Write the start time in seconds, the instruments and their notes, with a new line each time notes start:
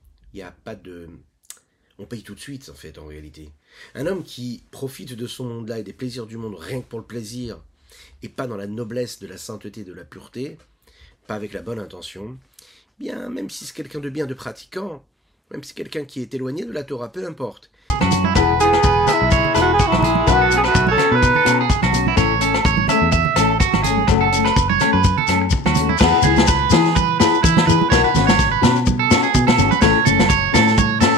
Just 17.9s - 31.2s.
18.01 fingered electric bass F#2, clean electric guitar F#4, cross-stick, high conga, low agogo
18.11 steel-string acoustic guitar C#4 F#4, closed hi-hat, low conga, shekere
18.24 clean electric guitar E4, high conga
18.35 fingered electric bass E1, steel-string acoustic guitar E3 B3 E4 G#4, clean electric guitar B4, kick, cross-stick, low agogo, shekere
18.59 steel-string acoustic guitar B3 E4 G#4, trumpet B3, clean electric guitar G#4, alto saxophone G#4, closed hi-hat, shekere
18.73 cross-stick, low agogo
18.83 fingered electric bass E1, clean electric guitar B4, kick, shekere
19.06 steel-string acoustic guitar B3 G#4, clean electric guitar E5, muted steel-string acoustic guitar stroke, cross-stick, closed hi-hat, low conga, low agogo, shekere
19.13 trumpet G#3, alto saxophone E4
19.21 fingered electric bass B1
19.31 clean electric guitar C#5, kick, shekere
19.45 low conga
19.54 fingered electric bass E1, steel-string acoustic guitar B3 E4 G#4, clean electric guitar B4, cross-stick, closed hi-hat, low agogo, shekere
19.60 trumpet A3, alto saxophone F#4
19.73 trumpet B3, alto saxophone G#4
19.79 trumpet G#3, clean electric guitar F#4, kick, shekere
19.87 alto saxophone E4
19.92 fingered electric bass A#1, cross-stick, high conga, low agogo
19.98 trumpet G#3, alto saxophone E4
20.02 steel-string acoustic guitar E4 G#4, clean electric guitar G#4, closed hi-hat, low conga
20.07 steel-string acoustic guitar B3
20.15 high conga
20.26 fingered electric bass B1, steel-string acoustic guitar D#3 B3 C#4 F#4, clean electric guitar B4, kick, cross-stick, low agogo, shekere
20.33 trumpet B3, alto saxophone F#4
20.41 clean electric guitar A4
20.49 steel-string acoustic guitar C#4 F#4, closed hi-hat, shekere
20.54 steel-string acoustic guitar B3, trumpet B3, alto saxophone G#4
20.64 alto saxophone F#4, clean electric guitar B4, cross-stick, low agogo
20.70 trumpet A3
20.75 fingered electric bass B1, kick, shekere
20.87 clean electric guitar C#5, high conga
20.91 trumpet C#4, alto saxophone A4
20.97 steel-string acoustic guitar B3 C#4 F#4, cross-stick, closed hi-hat, low conga, low agogo
21.11 fingered electric bass B2, clean electric guitar B4, alto saxophone B4
21.16 trumpet D#4
21.23 kick, shekere
21.35 clean electric guitar A4, low conga
21.45 fingered electric bass B2, steel-string acoustic guitar B3 C#4 F#4, cross-stick, closed hi-hat, low agogo, shekere
21.61 clean electric guitar G#4
21.70 kick, shekere
21.82 fingered electric bass B1, clean electric guitar F#4, cross-stick, high conga, low agogo
21.92 steel-string acoustic guitar B3 C#4, muted steel-string acoustic guitar stroke, closed hi-hat, low conga, shekere
22.07 clean electric guitar E4, high conga
22.16 fingered electric bass A1, steel-string acoustic guitar E3 A3 C#4, clean electric guitar C#5, kick, cross-stick, low agogo, shekere
22.41 steel-string acoustic guitar A3 C#4, clean electric guitar A4, closed hi-hat, shekere
22.54 cross-stick, low agogo
22.65 fingered electric bass A1, clean electric guitar C#5, kick, shekere
22.77 high conga
22.88 steel-string acoustic guitar C#4, clean electric guitar E5, cross-stick, closed hi-hat, low conga, low agogo, shekere
22.92 steel-string acoustic guitar A3
23.01 fingered electric bass E2
23.12 clean electric guitar E5, kick, shekere
23.25 low conga
23.36 fingered electric bass A1, steel-string acoustic guitar A3 C#4, clean electric guitar A4, cross-stick, closed hi-hat, low agogo, shekere
23.60 clean electric guitar F#4, kick, shekere
23.73 fingered electric bass G#1, cross-stick, high conga, low agogo
23.83 steel-string acoustic guitar C#4, clean electric guitar G#4, closed hi-hat, low conga, shekere
23.89 steel-string acoustic guitar A3
23.97 high conga
24.07 fingered electric bass F#1, steel-string acoustic guitar F#3 A3, muted clean electric guitar stroke, kick, cross-stick, low agogo, shekere
24.12 steel-string acoustic guitar C#4
24.21 clean electric guitar A4
24.32 steel-string acoustic guitar A3 C#4, closed hi-hat, shekere
24.45 clean electric guitar B4, cross-stick, low agogo
24.56 fingered electric bass F#1, kick, shekere
24.69 clean electric guitar C#5, high conga
24.80 steel-string acoustic guitar A3 C#4, cross-stick, closed hi-hat, low conga, low agogo, shekere
24.93 fingered electric bass F#2, clean electric guitar B4
25.04 kick, shekere
25.17 clean electric guitar A4, low conga
25.27 fingered electric bass F#2, steel-string acoustic guitar C#4, cross-stick, closed hi-hat, low agogo, shekere
25.33 steel-string acoustic guitar A3
25.41 muted clean electric guitar stroke
25.50 kick, shekere
25.66 fingered electric bass D#2, clean electric guitar F#4, cross-stick, high conga, low agogo
25.75 steel-string acoustic guitar C#4, closed hi-hat, high conga, low conga, shekere
25.81 steel-string acoustic guitar A3
25.89 clean electric guitar E4, high conga
25.98 fingered electric bass E2, steel-string acoustic guitar E3 B3, clean electric guitar B4, kick, snare, crash, low agogo, shekere
26.03 steel-string acoustic guitar E4 G#4
26.22 fingered electric bass C#2, clean electric guitar G#4, steel-string acoustic guitar G#4, low conga, shekere
26.27 steel-string acoustic guitar B3 E4
26.36 snare, high conga, low agogo, shekere
26.47 clean electric guitar B4, kick, snare, shekere
26.70 fingered electric bass E3, clean electric guitar G#4, steel-string acoustic guitar G#4, snare, low conga, low agogo, shekere
26.74 steel-string acoustic guitar B3 E4
26.85 snare, shekere
26.95 clean electric guitar B4, kick, high conga, shekere
27.20 steel-string acoustic guitar B3 E4 G#4, clean electric guitar B4, snare, low agogo, shekere
27.34 shekere
27.43 fingered electric bass E3, clean electric guitar E4, kick, low conga, shekere
27.57 snare, high conga, low agogo
27.67 fingered electric bass E3, steel-string acoustic guitar B3 E4 G#4, clean electric guitar B4, low conga, shekere
27.81 high conga
27.90 fingered electric bass B1, steel-string acoustic guitar D#3 B3, clean electric guitar C#5, muted steel-string acoustic guitar stroke, kick, snare, low agogo, shekere
27.94 steel-string acoustic guitar F#4
28.04 clean electric guitar B4
28.14 fingered electric bass G#1, steel-string acoustic guitar B3 C#4 F#4, snare, low conga, shekere
28.27 clean electric guitar C#5, snare, high conga, low agogo, shekere
28.39 kick, snare, shekere
28.52 clean electric guitar B4
28.62 fingered electric bass B2, steel-string acoustic guitar C#4 F#4, muted steel-string acoustic guitar stroke, snare, low conga, low agogo, shekere
28.76 shekere
28.86 kick, high conga, shekere
28.99 clean electric guitar A4
29.11 steel-string acoustic guitar B3 C#4 F#4, snare, low agogo, shekere
29.23 clean electric guitar G#4, shekere
29.34 fingered electric bass B2, kick, low conga, shekere
29.47 clean electric guitar A4, snare, high conga, low agogo
29.58 fingered electric bass G#1, steel-string acoustic guitar B3 C#4 F#4, low conga, shekere
29.71 clean electric guitar B4, high conga, shekere
29.82 fingered electric bass A1, steel-string acoustic guitar E3 A3 C#4, clean electric guitar C#5, kick, snare, low agogo, shekere
30.05 fingered electric bass F#1, steel-string acoustic guitar C#4, clean electric guitar A4, low conga, shekere
30.09 steel-string acoustic guitar A3
30.19 snare, high conga, low agogo, shekere
30.29 clean electric guitar C#5, kick, shekere
30.53 fingered electric bass A2, steel-string acoustic guitar A3 C#4, clean electric guitar A4, snare, low conga, low agogo, shekere
30.68 snare, shekere
30.78 clean electric guitar C#5, kick, high conga, shekere
31.00 steel-string acoustic guitar A3 C#4, clean electric guitar A4, snare, low agogo, shekere